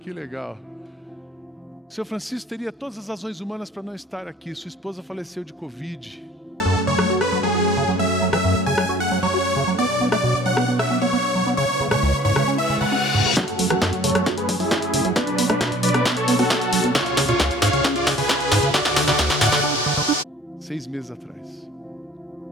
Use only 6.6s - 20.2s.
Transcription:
Already playing: analog synth pad F#2 F#3 A3 C#4, supersaw synth A4
6.65 acid bass F#2
6.87 acid bass C#3, supersaw synth C#5
6.99 acid bass F#3, cross-stick
7.10 acid bass F#4
7.21 supersaw synth B4, cross-stick
7.32 acid bass F#3
7.43 acid bass F#3, supersaw synth G#4
7.55 acid bass F#4
7.77 acid bass C#3
7.88 acid bass F#3
7.99 acid bass F#3, supersaw synth E5
8.22 acid bass F#3
8.33 acid bass E3, supersaw synth E5, cross-stick
8.44 acid bass F#2
8.66 acid bass C#3, supersaw synth G#5
8.78 acid bass F#3, cross-stick
8.89 acid bass F#4
9.00 supersaw synth F#5
9.11 acid bass F#3
9.23 acid bass F#3, supersaw synth C#5
9.34 acid bass F#4
9.56 acid bass C#3
9.67 acid bass F#3
9.79 analog synth pad B2 F#3 D4 C#5, acid bass B3, supersaw synth D5
10.01 acid bass B3
10.12 acid bass A3, supersaw synth D5, cross-stick
10.23 acid bass B2
10.46 acid bass F#3, supersaw synth F#5
10.57 acid bass B3, cross-stick
10.68 acid bass B3
10.79 supersaw synth E5, cross-stick
10.90 acid bass B3
11.02 acid bass B3, supersaw synth C#5
11.13 acid bass B3
11.35 acid bass F#3
11.47 acid bass B3
11.57 acid bass C#3, analog synth pad C#3 G#3 E4 B4, supersaw synth C#5
11.80 acid bass C#3
11.91 acid bass B2, supersaw synth C#5, cross-stick
12.02 acid bass C#2
12.25 acid bass G#2, supersaw synth C#5
12.36 acid bass C#3, cross-stick
12.47 acid bass C#4, reverse cymbal
12.58 supersaw synth E5
12.70 acid bass C#3
12.81 acid bass C#3, supersaw synth F#5
12.92 acid bass C#4
13.14 acid bass G#2
13.26 acid bass C#3
13.37 analog synth pad F#2 F#3 A3 C#4, acid bass F#3, supersaw synth F#4 A4, kick, snare, closed hi-hat, riser
13.48 closed hi-hat
13.59 acid bass F#3, open hi-hat
13.70 acid bass E3, supersaw synth F#4 A4, cross-stick, closed hi-hat
13.82 acid bass F#2, kick, snare, closed hi-hat
13.93 closed hi-hat
14.04 acid bass C#3, supersaw synth A4 C#5, open hi-hat
14.10 closed hi-hat
14.15 acid bass F#3, cross-stick, closed hi-hat
14.26 acid bass F#4, kick, snare, closed hi-hat
14.37 supersaw synth G#4 B4, closed hi-hat
14.49 acid bass F#3, kick, open hi-hat
14.60 acid bass F#3, supersaw synth E4 G#4, open hi-hat
14.71 acid bass F#4, kick, snare, closed hi-hat
14.82 closed hi-hat
14.94 acid bass C#3, open hi-hat
15.05 acid bass F#3, closed hi-hat
15.16 analog synth pad B2 D4 C#5, acid bass B3, supersaw synth D4 B4, kick, snare, closed hi-hat
15.27 closed hi-hat
15.38 acid bass B3, open hi-hat
15.49 acid bass A3, supersaw synth D4 B4, cross-stick, closed hi-hat
15.61 acid bass B2, kick, snare, closed hi-hat
15.72 closed hi-hat
15.83 acid bass F#3, supersaw synth B4 D5, open hi-hat
15.94 acid bass B3, cross-stick, closed hi-hat
16.05 acid bass B3, kick, snare, closed hi-hat
16.17 supersaw synth A4 C#5, closed hi-hat
16.28 acid bass B3, open hi-hat
16.39 acid bass B3, supersaw synth F#4 A4, open hi-hat
16.50 acid bass B3, kick, snare, closed hi-hat
16.61 closed hi-hat
16.73 acid bass F#3, open hi-hat
16.84 acid bass B3, closed hi-hat
16.95 analog synth pad C#2 C#3 F4 G#4, acid bass C#3, supersaw synth F4 C#5, kick, snare, closed hi-hat
17.06 closed hi-hat
17.17 acid bass C#3, snare, open hi-hat
17.29 acid bass B2, supersaw synth F4 C#5, closed hi-hat
17.40 acid bass C#2, kick, snare, closed hi-hat
17.51 closed hi-hat
17.62 acid bass G#2, supersaw synth C#5 F5, snare, open hi-hat
17.73 acid bass C#3, closed hi-hat
17.84 acid bass C#4, kick, snare, closed hi-hat
17.96 supersaw synth F4 D5, closed hi-hat
18.07 acid bass C#3, kick, snare, open hi-hat
18.18 acid bass C#3, supersaw synth G#4 B4, open hi-hat
18.29 acid bass C#4, kick, snare, closed hi-hat
18.40 closed hi-hat
18.52 acid bass G#2, snare, open hi-hat
18.63 acid bass C#3, closed hi-hat
18.74 analog synth pad D2 D3 F#4 A4, acid bass D3, supersaw synth F#4 D5, kick, snare, closed hi-hat
18.85 snare, closed hi-hat
18.96 acid bass D3, snare, open hi-hat
19.07 acid bass C#3, supersaw synth F#4 D5, snare, closed hi-hat
19.19 acid bass D2, kick, snare, closed hi-hat
19.30 snare, closed hi-hat
19.41 acid bass A2, supersaw synth D5 F#5, snare, open hi-hat
19.47 closed hi-hat
19.52 acid bass D3, snare, closed hi-hat
19.64 acid bass D4
19.86 acid bass D3
19.97 acid bass D3
20.08 acid bass D4

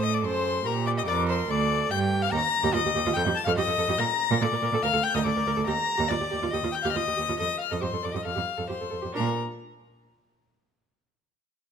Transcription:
Already playing: cello A2, viola A4
0.02 violin D#5 D#6
0.14 violin D5 D6
0.23 cello F#2, violin C5 C6
0.65 cello A#2, viola G4, violin A#4 A#5
0.87 violin D5 D6
0.97 violin D#5 D#6
1.06 cello F2, viola A#4, violin D5 D6
1.29 violin C5 C6
1.48 cello D2, viola A4, violin D5 D6
1.91 cello G2, viola G4, violin G5 G6
2.22 violin F5 F6
2.31 cello D#2, viola G4, violin A#5 A#6
2.63 cello D#2, viola G4
2.72 cello D#2, viola F4, violin D#5 D#6
2.86 cello D#2, viola G4
2.95 cello D#2, viola G4
3.06 cello D#2, viola F4
3.14 cello F2, viola A4, violin G5 G6
3.26 cello F2, viola G4
3.35 violin A5 A6
3.45 cello F2, viola A4, violin F5 F6
3.56 cello F2, viola G4, violin D#5 D#6
3.68 cello F2, viola A4
3.77 cello F2, viola A4
3.89 cello F2, viola G4
3.98 cello A#2, viola A#4, violin A#5 A#6
4.30 cello A#2, viola A#4
4.40 cello A#2, viola A4, violin D5 D6
4.52 cello A#2, viola A#4
4.62 cello A#2, viola A#4
4.72 cello A#2, viola A4
4.83 cello D2, viola A#4, violin F5 F6
4.93 cello D2, viola A4
5.03 violin G5 G6
5.14 cello D2, viola A#4, violin D#5 D#6
5.24 cello D2, viola A4, violin D5 D6
5.37 cello D2, viola A#4
5.47 cello D2, viola A#4
5.57 cello D2, viola A4
5.67 cello D#2, viola G4, violin A#5 A#6
5.98 cello D#2, viola G4
6.08 cello D#2, viola F4, violin D5 D6
6.20 cello D#2, viola G4
6.30 cello D#2, viola G4
6.43 cello D#2, viola F4
6.51 cello D#2, viola G4, violin D#5 D#6
6.64 cello D#2, viola F4
6.72 violin G5 G6
6.83 cello D#2, viola G4, violin F5 F6
6.92 cello D#2, viola F4, violin D#5 D#6
7.07 cello D#2, viola G4
7.17 cello D#2, viola G4
7.29 cello D#2, viola F4
7.37 cello F2, viola A4, violin D#5 D#6
7.58 violin F5 F6
7.70 cello F2, viola A4, violin D#5 D#6
7.81 cello F2, viola G4, violin C5 C6
7.93 cello F2, viola A4
8.03 cello F2, viola A4, violin D5 D6
8.12 cello F2, viola G4, violin D#5 D#6
8.24 cello F2, viola A4, violin F5 F6
8.35 cello F2, viola G4
8.57 cello F2, viola A4
8.68 cello F2, viola G4, violin C5 C6
8.81 cello F2, viola A4
8.90 cello F2, viola A4
9.02 cello F2, viola G4
9.12 cello A#2, viola D4, violin A#4 A#5

